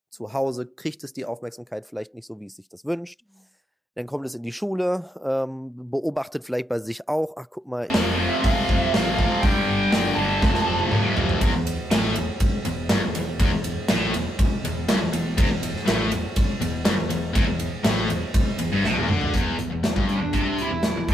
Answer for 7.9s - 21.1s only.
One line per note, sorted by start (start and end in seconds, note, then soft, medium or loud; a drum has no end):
7.94 8.27 F1 medium
7.94 8.18 F2 medium
7.94 8.19 C3 medium
7.94 8.19 F3 loud
7.94 snare loud
7.94 open hi-hat medium
8.19 8.42 F2 medium
8.19 8.43 C3 medium
8.19 8.43 F3 medium
8.29 8.34 E5 medium
8.43 8.61 C2 medium
8.43 8.93 F2 medium
8.43 8.94 C3 loud
8.43 8.94 F3 loud
8.43 8.81 F5 medium
8.43 kick loud
8.43 open hi-hat medium
8.69 8.86 F1 medium
8.69 kick medium
8.81 8.92 E5 medium
8.93 9.27 A1 loud
8.93 9.18 F2 medium
8.93 9.19 C3 medium
8.93 9.19 F3 medium
8.93 9.45 F5 medium
8.93 snare loud
8.93 open hi-hat medium
9.19 9.42 F2 medium
9.19 9.43 C3 loud
9.19 9.43 F3 loud
9.19 kick medium
9.42 9.60 G1 medium
9.42 9.91 G2 medium
9.42 9.92 D3 loud
9.42 9.93 G3 loud
9.42 9.91 G5 loud
9.42 kick loud
9.42 open hi-hat medium
9.68 9.84 G1 medium
9.92 10.09 G1 medium
9.92 10.16 G2 medium
9.92 10.16 D3 medium
9.92 10.17 G3 medium
9.92 10.16 G5 loud
9.92 snare loud
9.92 open hi-hat medium
10.15 10.43 G1 medium
10.15 10.41 G2 medium
10.15 10.41 D3 medium
10.15 10.41 G3 loud
10.15 11.12 A5 medium
10.41 10.59 F1 medium
10.41 10.90 F2 medium
10.41 10.90 C3 loud
10.41 10.91 F3 loud
10.41 kick loud
10.41 snare medium
10.55 snare medium
10.65 10.82 F1 medium
10.79 high tom medium
10.91 11.08 D2 medium
10.91 11.13 F2 medium
10.91 11.14 C3 medium
10.91 11.14 F3 medium
10.91 mid tom medium
11.14 11.32 F1 medium
11.14 11.39 F2 medium
11.14 11.39 C3 medium
11.14 11.39 F3 medium
11.14 floor tom loud
11.29 floor tom medium
11.41 11.52 E1 medium
11.41 11.53 E2 loud
11.41 kick loud
11.41 ride loud
11.52 11.76 E1 medium
11.52 11.74 E2 medium
11.67 ride medium
11.90 12.14 A1 loud
11.90 12.15 A2 loud
11.90 snare loud
11.90 ride loud
12.15 12.28 E1 medium
12.15 12.28 E2 medium
12.15 ride medium
12.40 kick loud
12.40 ride medium
12.65 12.88 E1 medium
12.65 12.85 E2 medium
12.65 ride medium
12.89 13.02 G1 loud
12.89 13.01 G2 medium
12.89 snare loud
12.89 ride medium
13.03 13.14 E1 medium
13.03 13.14 E2 medium
13.15 13.38 E1 medium
13.15 13.35 E2 medium
13.15 ride medium
13.40 13.51 E1 loud
13.40 13.51 E2 loud
13.40 kick loud
13.40 ride medium
13.53 13.76 E1 medium
13.53 13.72 E2 medium
13.64 ride medium
13.88 14.13 A1 medium
13.88 14.14 A2 loud
13.88 snare loud
13.88 ride medium
14.14 14.25 E1 medium
14.14 14.27 E2 medium
14.14 ride medium
14.39 kick loud
14.39 ride loud
14.64 14.87 E1 medium
14.64 14.84 E2 medium
14.64 ride medium
14.89 15.00 G1 loud
14.89 15.00 G2 medium
14.89 snare loud
14.89 ride loud
15.01 15.12 E1 medium
15.01 15.13 E2 medium
15.13 15.36 E1 medium
15.13 15.33 E2 medium
15.13 ride medium
15.37 15.49 E1 medium
15.37 15.49 E2 loud
15.37 kick loud
15.37 ride loud
15.51 15.74 E1 medium
15.51 15.70 E2 medium
15.63 ride medium
15.76 snare soft
15.87 16.10 A1 medium
15.87 16.11 A2 loud
15.87 snare loud
15.87 ride loud
16.11 16.23 E1 medium
16.11 16.24 E2 medium
16.11 ride medium
16.36 kick medium
16.36 ride loud
16.61 16.84 E1 medium
16.61 16.81 E2 medium
16.61 ride medium
16.85 16.98 G1 loud
16.85 16.98 G2 loud
16.85 snare loud
16.85 ride loud
16.98 17.10 E1 medium
16.98 17.09 E2 medium
17.10 17.33 E1 medium
17.10 17.30 E2 medium
17.10 ride medium
17.35 17.47 E1 medium
17.35 17.47 E2 loud
17.35 kick loud
17.35 ride medium
17.48 17.71 E1 medium
17.48 17.68 E2 medium
17.59 ride medium
17.84 18.08 A1 medium
17.84 18.08 A2 loud
17.84 snare loud
17.84 ride loud
18.10 18.21 E1 medium
18.10 18.22 E2 medium
18.10 ride medium
18.34 kick loud
18.34 ride loud
18.59 18.71 E1 medium
18.59 18.71 E2 medium
18.59 ride medium
18.72 18.84 G1 medium
18.72 18.84 G2 loud
18.84 18.96 B1 loud
18.84 18.96 B2 medium
18.84 snare medium
18.97 19.08 E1 medium
18.97 19.09 E2 medium
18.97 high tom medium
19.09 19.32 D2 loud
19.09 19.33 D3 loud
19.09 mid tom medium
19.21 floor tom medium
19.34 19.57 E1 medium
19.34 19.58 E2 medium
19.34 kick medium
19.34 closed hi-hat medium
19.59 19.70 E1 medium
19.59 19.71 E2 medium
19.59 closed hi-hat medium
19.70 19.82 E1 medium
19.70 19.83 E2 medium
19.84 19.95 E1 medium
19.84 19.95 E2 medium
19.84 snare medium
19.84 closed hi-hat medium
19.95 20.19 G1 medium
19.95 20.20 G2 medium
19.95 kick medium
20.09 20.56 D4 medium
20.09 closed hi-hat soft
20.21 20.33 E1 medium
20.21 20.34 E2 medium
20.33 20.68 C2 medium
20.33 20.70 C3 medium
20.33 kick medium
20.33 closed hi-hat medium
20.58 21.10 E4 medium
20.58 closed hi-hat soft
20.70 20.94 E1 medium
20.70 20.91 E2 medium
20.83 snare loud
20.83 closed hi-hat medium
20.97 21.08 E1 medium
20.97 21.09 E2 medium
21.08 21.14 D2 medium
21.08 21.14 D3 medium
21.08 kick loud
21.08 closed hi-hat medium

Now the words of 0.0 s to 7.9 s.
Zu Hause kriegt es die Aufmerksamkeit vielleicht nicht so, wie es sich das wünscht. Dann kommt es in die Schule, ähm, beobachtet vielleicht bei sich auch, ach guck mal,